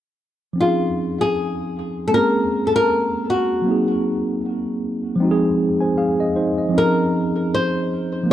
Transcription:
0.53 F3 C4
0.58 C#4 D#4 F4
0.62 G#4
1.21 G#4
2.07 G#3 A#3 A4
2.13 C4 C#4 A#4
2.18 G#4
2.67 A4
2.76 A#4
3.30 F#4
3.62 F#3 A#3
3.67 C4 D#4
3.71 G#4
5.16 F3 G#3
5.20 C4 D#4
5.25 F#4
5.31 G#4
5.81 C5 G#5
5.98 G#4 F5
6.20 D#5
6.36 D#4 C5
6.58 D#5
6.69 F3 C4
6.73 C#4 D#4
6.78 G#4 A#4
7.54 C5
8.23 F3 A#3
8.28 G#3 C#4

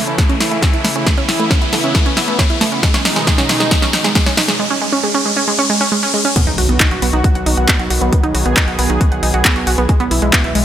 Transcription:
Already playing: C#3 E3 A3 E4, riser
0.07 C#4, closed hi-hat
0.18 A3, kick, snare, closed hi-hat
0.29 C#4, closed hi-hat
0.40 E4, snare, open hi-hat
0.51 A3, closed hi-hat
0.62 C#4, kick, snare, closed hi-hat
0.73 E4, closed hi-hat
0.84 A3, snare, open hi-hat
0.96 C#4, closed hi-hat
1.06 A3 B3, kick, snare, closed hi-hat
1.18 C#4, closed hi-hat
1.29 E4, snare, open hi-hat
1.40 A3, closed hi-hat
1.51 C#4, kick, snare, closed hi-hat
1.62 E4, closed hi-hat
1.73 A3, snare, open hi-hat
1.84 C#4, closed hi-hat
1.95 A3, kick, snare, closed hi-hat
2.06 C#4, closed hi-hat
2.17 E4, snare, open hi-hat
2.28 A3, closed hi-hat
2.39 C#4, kick, snare, closed hi-hat
2.50 E4, closed hi-hat
2.61 A3, snare, open hi-hat
2.72 C#4, closed hi-hat
2.83 B2 D#3 G#3 D#4, kick, snare, closed hi-hat
2.94 C#4, snare, closed hi-hat
3.05 D#4, snare, open hi-hat
3.16 G#3, snare, closed hi-hat
3.27 G#3, kick, snare, closed hi-hat
3.38 C#4, snare, closed hi-hat
3.49 D#4, snare, open hi-hat
3.60 G#3, snare, closed hi-hat
3.71 G#3, kick, snare, closed hi-hat
3.82 C#4, snare, closed hi-hat
3.93 D#4, snare, open hi-hat
4.04 G#3, snare, closed hi-hat
4.15 G#3, kick, snare, closed hi-hat
4.26 C#4, snare, closed hi-hat
4.37 D#4, snare, open hi-hat
4.48 G#3, snare, closed hi-hat
4.59 G#3
4.70 C#4
4.82 G#3
4.93 C#4
5.04 G#3
5.15 C#4
5.25 G#3
5.37 C#4
5.48 G#3
5.59 C#4
5.70 G#3
5.81 C#4
5.92 G#3
6.03 C#4
6.14 G#3
6.25 C#4
6.36 D#3 F#3 B3 F#4, kick, closed hi-hat, crash, impact
6.47 B1 D#4, closed hi-hat
6.58 B1 F#4, open hi-hat
6.69 B1 B3, closed hi-hat
6.80 D#4, kick, clap, closed hi-hat
6.91 B1 F#4, closed hi-hat
7.02 B1 B3, open hi-hat
7.13 B1 D#4, closed hi-hat
7.24 F#4, kick, closed hi-hat
7.35 B1 F#5, closed hi-hat
7.46 B1 D#4, open hi-hat
7.57 B1 F#4, closed hi-hat
7.68 B3, kick, clap, closed hi-hat
7.79 B1 F#4, closed hi-hat
7.90 B1 F#4, open hi-hat
8.01 B1 B3, closed hi-hat
8.12 B3 G#4, kick, closed hi-hat
8.23 B1 D#4, closed hi-hat
8.35 B1 F#4, open hi-hat
8.46 B1 B3, closed hi-hat
8.57 D#4, kick, clap, closed hi-hat
8.68 B1 F#4, closed hi-hat
8.79 B1 B3, open hi-hat
8.90 B1 D#4, closed hi-hat
9.01 F#4, kick, closed hi-hat
9.12 B1 F#5, closed hi-hat
9.23 B1 D#4, open hi-hat
9.34 B1 F#4, closed hi-hat
9.45 B3, kick, clap, closed hi-hat
9.56 B1 F#4, closed hi-hat
9.67 B1 F#4, open hi-hat
9.78 B1 B3, closed hi-hat
9.89 B2 E3 G#3 E4, kick, closed hi-hat
10.00 B1 B3, closed hi-hat
10.11 B1 E4, open hi-hat
10.22 B1 G#3, closed hi-hat
10.33 B3, kick, clap, closed hi-hat
10.44 B1 E4, closed hi-hat
10.55 B1 G#3, open hi-hat

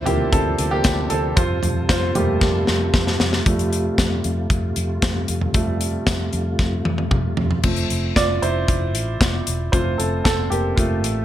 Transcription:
Already playing: C3 F3 D4 E4 F4 A4 C5 D5
0.06 D2 F3 A#3 C4 E4 G4, closed hi-hat, floor tom
0.32 D2 C4 A4, kick, closed hi-hat
0.58 D2, closed hi-hat
0.71 A#3 G4
0.84 D2, kick, snare, closed hi-hat
1.10 D2 C4 A4, closed hi-hat
1.36 F2 G3 F4 A4 C5, kick, closed hi-hat
1.63 F2, closed hi-hat, floor tom
1.89 F2 F4 C5, kick, snare, closed hi-hat
2.15 F2 G3 A3 A#3 F4 G4, closed hi-hat, floor tom
2.41 F2, kick, snare
2.67 F2, snare
2.94 F2, kick, snare
3.07 snare
3.20 F2, snare
3.33 snare
3.46 F2 C3 F3 G3 A3 F4, kick, closed hi-hat
3.59 closed hi-hat
3.73 closed hi-hat
3.98 F2, kick, snare, closed hi-hat
4.24 F2, closed hi-hat
4.50 F2, kick, closed hi-hat
4.76 F2, closed hi-hat
5.02 F2, kick, snare, closed hi-hat
5.28 F2, closed hi-hat
5.41 floor tom
5.54 F2 F3 G3 A3, kick, closed hi-hat
5.81 closed hi-hat
6.07 F2, kick, snare, closed hi-hat
6.33 F2, closed hi-hat
6.59 F2, kick, snare
6.85 F2, high tom
6.98 high tom
7.11 F2, kick, mid tom
7.37 F2, floor tom
7.51 floor tom
7.63 F1 F3 A3 C4, kick, crash
7.76 closed hi-hat
7.90 F1, closed hi-hat
8.16 F1 F4 D5, kick, snare, closed hi-hat
8.42 F1 E4 C5, closed hi-hat
8.68 F1, kick, closed hi-hat
8.95 A1, closed hi-hat
9.21 F1, kick, snare, closed hi-hat
9.47 E1, closed hi-hat
9.72 F1 F3 A3 C4 F4 C5, kick, closed hi-hat
9.98 F1 C4 A4, closed hi-hat
10.24 F1 C4 A4, kick, snare, closed hi-hat
10.50 F1 A#3 G4, closed hi-hat
10.76 F1 A3 F4, kick, closed hi-hat
11.04 A1, closed hi-hat

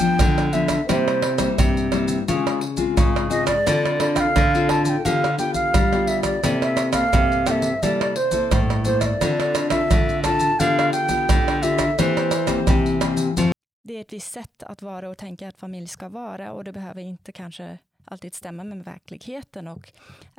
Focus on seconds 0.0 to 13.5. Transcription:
Already playing: G2 G5
0.00 F3 B3 D4
0.19 D3, pandeiro, tamborim, maracas, surdo
0.38 pandeiro, tamborim, maracas
0.53 F3 B3 D4 E5, pandeiro, maracas, surdo
0.68 pandeiro, tamborim, maracas, surdo
0.89 C3 G3 A#3 E4 C5, pandeiro, tamborim, maracas, surdo
1.08 pandeiro, tamborim, maracas
1.22 pandeiro, tamborim
1.38 G3 A#3 E4, pandeiro, tamborim, maracas, surdo
1.58 G2 C3, pandeiro, tamborim, maracas, surdo
1.77 pandeiro, maracas
1.92 G3 A#3 E4, pandeiro, tamborim, maracas, surdo
2.08 pandeiro, maracas
2.28 C#3 G#3 C4 F4, pandeiro, maracas, surdo
2.47 pandeiro, tamborim, maracas
2.61 pandeiro
2.77 G#3 C4 F4, pandeiro, maracas, surdo
2.97 G#2 C#3, pandeiro, tamborim, maracas, surdo
3.16 pandeiro, tamborim, maracas
3.30 G#3 C4 F4 D#5, pandeiro, maracas, surdo
3.47 D5, pandeiro, tamborim, maracas, surdo
3.66 D3 C4 F4 A4, pandeiro, tamborim, maracas, surdo
3.85 pandeiro, tamborim, maracas
4.00 C4 F4 A4, pandeiro, tamborim
4.16 G5, pandeiro, tamborim, maracas, surdo
4.20 F5
4.36 D3, pandeiro, tamborim, maracas, surdo
4.54 C4 F4 A4, pandeiro, maracas
4.69 A5, pandeiro, tamborim, surdo
4.85 A5, pandeiro, maracas
4.89 G5
5.05 D3 B3 F4 G4 F5, pandeiro, maracas, surdo
5.24 pandeiro, tamborim, maracas
5.38 B3 F4 G4 G5, pandeiro, maracas
5.54 F5, pandeiro, maracas, surdo
5.74 D3 G3, pandeiro, tamborim, maracas, surdo
5.93 B3 F4 G4, pandeiro, tamborim, maracas
6.07 E5, pandeiro
6.23 D5, pandeiro, tamborim, maracas, surdo
6.43 C3 A#3 E4 A4, pandeiro, tamborim, maracas, surdo
6.62 E5, pandeiro, tamborim, maracas
6.77 pandeiro, tamborim, maracas
6.93 A#3 A4 F5, pandeiro, tamborim, maracas, surdo
7.13 G2 C3, pandeiro, tamborim, maracas, surdo
7.32 pandeiro, maracas
7.46 A#3 E4 A4 G5, pandeiro, tamborim, maracas, surdo
7.51 E5
7.62 pandeiro, maracas
7.83 C3 G3 A#3 E4 A4 D5, pandeiro, maracas, surdo
8.01 pandeiro, tamborim, maracas
8.16 C5, pandeiro
8.31 A#3 E4 A4, pandeiro, maracas, surdo
8.51 G2 A2, pandeiro, tamborim, maracas, surdo
8.70 pandeiro, tamborim, maracas
8.85 A#3 E4 A4 C5, pandeiro, maracas, surdo
9.01 E5, pandeiro, tamborim, maracas, surdo
9.05 D5
9.21 D3 C4 F4 A4, pandeiro, tamborim, maracas, surdo
9.40 pandeiro, tamborim, maracas
9.55 pandeiro, tamborim, maracas
9.70 C4 F4 A4 E5, pandeiro, tamborim, maracas, surdo
9.91 A2 D3, pandeiro, tamborim, maracas, surdo
10.09 pandeiro, maracas
10.24 C4 F4 A4 A5, pandeiro, tamborim, maracas, surdo
10.40 pandeiro, maracas
10.60 D3 B3 F4 G4 F5, pandeiro, maracas, surdo
10.79 pandeiro, tamborim, maracas
10.92 G5, pandeiro, maracas
11.09 B3 F4 G4, pandeiro, maracas, surdo
11.29 D3, pandeiro, tamborim, maracas, surdo
11.48 pandeiro, tamborim, maracas
11.62 B3 F4 G4 E5, pandeiro, maracas
11.79 pandeiro, tamborim, maracas, surdo
11.98 E3 A#3 C4 G4 C5, pandeiro, tamborim, maracas, surdo
12.17 pandeiro, tamborim, maracas
12.31 pandeiro, tamborim, maracas
12.47 A#3 C4 G4, pandeiro, tamborim, maracas, surdo
12.67 C3 E3, pandeiro, tamborim, maracas, surdo
12.86 pandeiro, maracas
13.01 A#3 C4 G4, pandeiro, tamborim, maracas, surdo
13.17 pandeiro, maracas
13.37 F2 F3 A3 C4, pandeiro, maracas, surdo

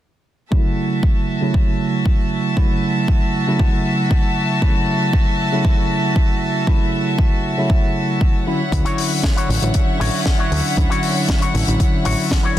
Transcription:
0.51 C#3 F#3 A3 E4 F#4 E5 A5, kick
1.03 kick
1.41 C#3 F#3 A3 E4
1.54 kick
2.06 kick
2.56 C#3 F#3 A3 E4, kick
3.08 kick
3.46 C#3 F#3 A3 E4
3.59 kick
4.11 kick
4.61 C#3 F#3 A3 E4, kick
5.13 kick
5.52 C#3 F#3 A3 E4
5.65 kick
6.16 kick
6.67 C#3 F#3 A3 E4, kick
7.19 kick
7.57 C#3 F#3 A3 E4
7.70 kick
8.21 kick
8.46 D3 F#3 C#4 E4 C#5 E5 F#5
8.72 D2 D3 F#3 C#4 E4, kick, closed hi-hat
8.84 E4 F#4 C#5, closed hi-hat
8.98 open hi-hat
9.24 kick, snare, closed hi-hat
9.36 E4 F#4 C#5, closed hi-hat
9.49 A1, open hi-hat
9.62 A1 D3 F#3 C#4 E4, muted clean electric guitar stroke, closed hi-hat
9.74 kick, closed hi-hat
9.99 A1 E4 F#4 C#5, open hi-hat
10.26 kick, snare
10.38 E4 F#4 C#5
10.52 D2, open hi-hat
10.77 D2 D3 F#3 C#4 E4, kick, closed hi-hat
10.89 E4 F#4 C#5, closed hi-hat
11.03 open hi-hat
11.29 kick, snare, closed hi-hat
11.41 E4 F#4 C#5, closed hi-hat
11.54 A1, open hi-hat
11.67 A1 D3 F#3 C#4 E4, muted clean electric guitar stroke, closed hi-hat
11.80 kick, closed hi-hat
12.04 A1 E4 F#4 C#5, open hi-hat
12.31 kick, snare, closed hi-hat
12.43 E4 F#4 C#5

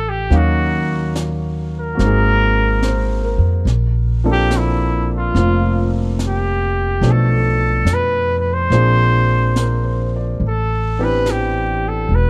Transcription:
Already playing: A1 F3 A3 C4 D4 A4 E5
0.09 G4
0.30 D#2 F#3 A#3 C#4 D#4 F5, brush sweep, snare
0.37 F#4
1.16 snare, hi-hat pedal
1.80 A#4
1.95 A#3 F#4
1.99 G#1 C4, brush sweep, snare
2.03 D#4 G#4
2.82 C5, snare, hi-hat pedal
3.24 A#4
3.38 F2
3.65 A#1, brush sweep, snare
4.24 F3 A#3 C4 D4 A4
4.32 G4
4.51 snare, hi-hat pedal
4.58 E4
5.18 F4
5.35 F1 A#3 C4 F4, brush sweep, snare
6.19 snare, hi-hat pedal
6.27 G4
7.01 B1 B2 F3 A3 D4 A4, brush sweep, snare
7.11 A4
7.85 F2, snare, hi-hat pedal
7.94 B4
8.39 B4
8.54 C5
8.70 A#1 F3 A#3 C4 D4 G#4, brush sweep, snare
9.56 A#4, snare, hi-hat pedal
9.84 C5
10.16 D5
10.40 A1, brush sweep
10.48 A4
10.99 E3 B3 C4 D4 G4
11.04 B4
11.26 snare, hi-hat pedal
11.31 G4
11.89 A4
12.09 E1, brush sweep
12.15 B4

